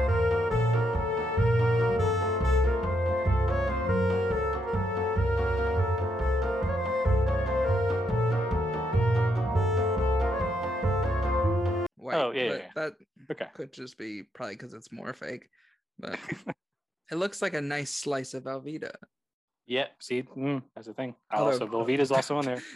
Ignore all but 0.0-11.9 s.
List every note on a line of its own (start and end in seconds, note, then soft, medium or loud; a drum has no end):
0.00 0.13 F3 medium
0.08 0.34 D#2 loud
0.08 0.48 A#4 loud
0.08 0.49 A#4 medium
0.08 darbuka dum medium
0.31 0.72 F#3 medium
0.31 0.45 A#3 medium
0.31 0.45 D#4 medium
0.31 0.46 F#4 medium
0.31 darbuka tek medium
0.41 darbuka tek soft
0.50 0.77 A#1 medium
0.50 0.76 A4 loud
0.50 0.76 A4 medium
0.50 darbuka tek medium
0.73 1.16 F#3 medium
0.73 0.88 A#3 medium
0.73 0.88 D#4 medium
0.73 0.89 F#4 medium
0.73 0.95 A#4 medium
0.73 0.97 A#4 medium
0.73 darbuka tek medium
0.84 darbuka tek soft
0.93 1.20 D#2 medium
0.93 1.39 A4 medium
0.93 1.40 A4 medium
0.93 darbuka tek medium
1.06 darbuka tek soft
1.17 1.58 F#3 soft
1.17 1.31 A#3 soft
1.17 1.32 D#4 soft
1.17 1.32 F#4 soft
1.17 darbuka tek medium
1.37 1.98 A#1 medium
1.37 1.97 A#4 loud
1.37 1.98 A#4 loud
1.37 darbuka dum medium
1.49 darbuka tek soft
1.59 1.78 F#3 medium
1.59 1.73 A#3 medium
1.59 1.73 D#4 medium
1.59 1.74 F#4 medium
1.59 darbuka tek medium
1.69 darbuka tek soft
1.79 2.03 F#3 medium
1.79 1.93 A#3 medium
1.79 1.93 D#4 medium
1.79 1.94 F#4 medium
1.79 darbuka tek medium
1.97 2.24 F2 loud
1.97 2.37 A4 medium
1.97 2.38 A4 loud
1.97 darbuka dum medium
2.21 2.63 F3 medium
2.21 2.35 A3 medium
2.21 2.36 C4 medium
2.21 2.36 F4 medium
2.21 darbuka tek medium
2.32 darbuka tek soft
2.40 2.66 C2 medium
2.40 2.65 A4 medium
2.40 2.68 A4 loud
2.40 darbuka tek medium
2.64 3.05 F3 medium
2.64 2.78 A3 medium
2.64 2.78 C4 medium
2.64 2.79 F4 medium
2.64 2.86 A#4 medium
2.64 2.88 A#4 medium
2.64 darbuka tek medium
2.83 3.09 F2 medium
2.83 3.25 C5 medium
2.83 3.28 C5 medium
2.83 darbuka tek medium
3.06 3.47 F3 medium
3.06 3.21 A3 medium
3.06 3.21 C4 medium
3.06 3.22 F4 medium
3.06 darbuka tek medium
3.25 3.87 C2 medium
3.25 3.50 A4 medium
3.25 3.52 A4 medium
3.25 darbuka dum medium
3.48 3.66 F3 medium
3.48 3.63 A3 medium
3.48 3.63 C4 medium
3.48 3.63 F4 medium
3.48 3.70 C#5 medium
3.48 3.71 C#5 loud
3.48 darbuka tek medium
3.58 darbuka tek soft
3.67 3.93 F3 medium
3.67 3.82 A3 medium
3.67 3.82 C4 medium
3.67 3.83 F4 medium
3.67 3.88 C5 medium
3.67 darbuka tek medium
3.79 darbuka tek soft
3.87 4.13 F#2 loud
3.87 4.34 A#4 medium
3.87 4.33 A#4 loud
3.87 darbuka dum medium
4.10 4.52 F#3 medium
4.10 4.25 A#3 soft
4.10 4.25 C#4 soft
4.10 4.26 F#4 medium
4.10 darbuka tek medium
4.21 darbuka tek soft
4.30 4.56 C#2 medium
4.30 4.54 A4 loud
4.30 4.54 A4 medium
4.30 darbuka tek medium
4.42 darbuka tek soft
4.53 4.94 F#3 medium
4.53 4.67 A#3 medium
4.53 4.68 C#4 medium
4.53 4.68 F#4 medium
4.53 darbuka tek medium
4.63 4.77 A#4 medium
4.63 4.75 A#4 medium
4.63 darbuka tek soft
4.73 4.99 F#2 medium
4.73 5.18 A4 medium
4.73 5.20 A4 medium
4.73 darbuka tek medium
4.73 darbuka dum medium
4.85 darbuka tek soft
4.95 5.36 F#3 medium
4.95 5.10 A#3 soft
4.95 5.11 C#4 medium
4.95 5.11 F#4 medium
4.95 darbuka tek medium
5.07 darbuka tek soft
5.16 5.76 C#2 medium
5.16 5.80 A#4 medium
5.16 5.81 A#4 loud
5.16 darbuka dum medium
5.27 darbuka tek soft
5.37 5.56 F#3 medium
5.37 5.52 A#3 medium
5.37 5.52 C#4 medium
5.37 5.52 F#4 medium
5.37 darbuka tek medium
5.48 darbuka dum medium
5.57 5.82 F#3 medium
5.57 5.72 A#3 medium
5.57 5.72 C#4 medium
5.57 5.72 F#4 medium
5.57 darbuka tek medium
5.67 darbuka tek medium
5.76 6.02 F2 loud
5.76 5.99 A4 medium
5.76 6.01 A4 medium
5.76 darbuka dum medium
5.98 6.41 F3 medium
5.98 6.14 A3 medium
5.98 6.14 C4 soft
5.98 6.15 F4 medium
5.98 6.18 A4 medium
5.98 6.19 A4 medium
5.98 darbuka tek medium
6.09 darbuka tek soft
6.19 6.45 C2 medium
6.19 6.44 A4 loud
6.19 6.45 A4 medium
6.19 darbuka tek medium
6.31 darbuka tek soft
6.42 6.83 F3 medium
6.42 6.57 A3 medium
6.42 6.57 C4 medium
6.42 6.57 F4 medium
6.42 6.64 A#4 medium
6.42 darbuka tek medium
6.62 6.88 F2 medium
6.62 6.72 C5 medium
6.62 6.70 C5 medium
6.62 darbuka tek medium
6.69 6.79 C#5 medium
6.75 7.07 C5 medium
6.75 darbuka tek soft
6.84 7.25 F3 soft
6.84 6.99 A3 soft
6.84 6.99 C4 soft
6.84 7.00 F4 medium
6.84 darbuka tek medium
7.05 7.66 C2 medium
7.05 7.25 A4 loud
7.05 7.26 A4 medium
7.05 darbuka dum medium
7.18 darbuka tek soft
7.26 7.45 F3 medium
7.26 7.41 A3 medium
7.26 7.41 C4 medium
7.26 7.41 F4 medium
7.26 7.47 C#5 medium
7.26 7.49 C#5 medium
7.26 darbuka tek medium
7.38 darbuka tek soft
7.45 7.71 F3 medium
7.45 7.60 A3 medium
7.45 7.61 C4 medium
7.45 7.61 F4 medium
7.45 7.66 C5 medium
7.45 7.68 C5 medium
7.45 darbuka tek medium
7.58 darbuka tek soft
7.65 7.92 D#2 loud
7.65 8.02 A#4 loud
7.65 8.02 A#4 medium
7.65 darbuka dum medium
7.89 8.29 F#3 medium
7.89 8.03 A#3 medium
7.89 8.03 D#4 medium
7.89 8.04 F#4 medium
7.89 darbuka tek medium
8.01 8.10 A#4 medium
8.01 darbuka tek soft
8.08 8.34 A#1 medium
8.08 8.33 A4 loud
8.08 8.33 A4 medium
8.08 darbuka tek medium
8.30 8.71 F#3 medium
8.30 8.45 A#3 medium
8.30 8.46 D#4 medium
8.30 8.46 F#4 medium
8.30 8.53 A#4 medium
8.30 8.54 A#4 medium
8.30 darbuka tek medium
8.42 darbuka tek soft
8.51 8.76 D#2 medium
8.51 8.94 A4 medium
8.51 8.96 A4 medium
8.51 darbuka tek medium
8.63 darbuka tek soft
8.73 9.13 F#3 medium
8.73 8.88 A#3 soft
8.73 8.88 D#4 soft
8.73 8.88 F#4 medium
8.73 darbuka tek medium
8.93 9.54 A#1 medium
8.93 9.29 A#4 loud
8.93 9.30 A#4 medium
8.93 darbuka dum medium
9.05 darbuka tek soft
9.14 9.34 F#3 medium
9.14 9.29 A#3 medium
9.14 9.29 D#4 medium
9.14 9.30 F#4 medium
9.14 darbuka tek medium
9.26 darbuka tek soft
9.35 9.59 F#3 medium
9.35 9.49 A#3 medium
9.35 9.50 D#4 medium
9.35 9.50 F#4 medium
9.35 darbuka tek medium
9.45 darbuka tek soft
9.54 9.80 F2 loud
9.54 9.94 A4 medium
9.54 9.94 A4 loud
9.54 darbuka dum medium
9.77 10.18 F3 medium
9.77 9.91 A3 medium
9.77 9.92 C4 medium
9.77 9.92 F4 medium
9.77 darbuka tek medium
9.89 darbuka tek soft
9.97 10.22 C2 medium
9.97 10.23 A4 medium
9.97 darbuka tek medium
10.10 darbuka tek soft
10.20 10.61 F3 medium
10.20 10.34 A3 medium
10.20 10.35 C4 medium
10.20 10.35 F4 medium
10.20 10.35 A#4 medium
10.20 10.34 A#4 medium
10.20 darbuka tek medium
10.31 10.41 C#5 medium
10.31 10.42 C#5 medium
10.31 darbuka tek soft
10.39 10.65 F2 medium
10.39 10.86 C5 medium
10.39 10.85 C5 medium
10.39 darbuka tek medium
10.51 darbuka tek soft
10.62 11.02 F3 medium
10.62 10.77 A3 soft
10.62 10.77 C4 medium
10.62 10.77 F4 medium
10.62 darbuka tek medium
10.82 11.43 C2 medium
10.82 11.06 A4 loud
10.82 11.06 A4 medium
10.82 darbuka dum medium
10.93 darbuka tek soft
11.03 11.22 F3 medium
11.03 11.18 A3 medium
11.03 11.18 C4 medium
11.03 11.19 F4 medium
11.03 11.27 C#5 medium
11.03 11.26 C#5 medium
11.03 darbuka tek medium
11.13 darbuka tek soft
11.23 11.48 F3 medium
11.23 11.38 A3 medium
11.23 11.38 C4 medium
11.23 11.38 F4 medium
11.23 11.43 C5 medium
11.23 11.44 C5 medium
11.23 darbuka tek medium
11.33 darbuka tek soft
11.43 11.69 F2 loud
11.43 11.87 F4 medium
11.43 darbuka dum medium
11.55 darbuka tek soft
11.66 11.87 F3 medium
11.66 11.80 A3 medium
11.66 11.81 C4 medium
11.66 11.81 F4 medium
11.66 darbuka tek medium
11.76 darbuka tek soft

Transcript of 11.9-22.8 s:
white. Oh, yeah, yeah, yeah. that okay. could just be probably because it's more fake. But it looks like a nice slice of Velveeta. Yeah, see, mm, that's the thing. I also Velveeta's also in there.